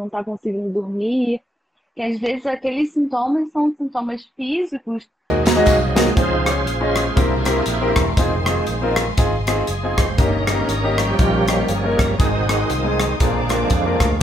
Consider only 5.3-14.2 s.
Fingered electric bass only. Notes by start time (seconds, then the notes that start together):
Already playing: D#2
5.67 C2
6.17 C#2
6.66 A#1
7.17 C2
7.66 A#1
7.96 E1
8.17 F1
8.68 A#1
9.18 G#1
9.68 F#1
9.98 F#1
10.18 G1
10.69 G#1
11.19 A#1
11.69 G1
11.99 G1
12.20 G#1
12.69 C2
13.20 A#1
13.71 F2
14.00 D2